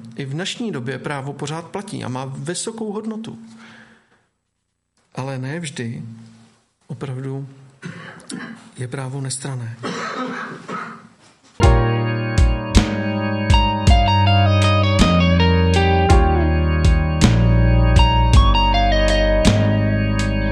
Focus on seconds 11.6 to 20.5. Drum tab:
HH |x-xx-xx-xx-x|x-xx-xx-xx-x|
SD |---o-----o--|---o-----o--|
BD |o-o--oo-----|o-o--oo-----|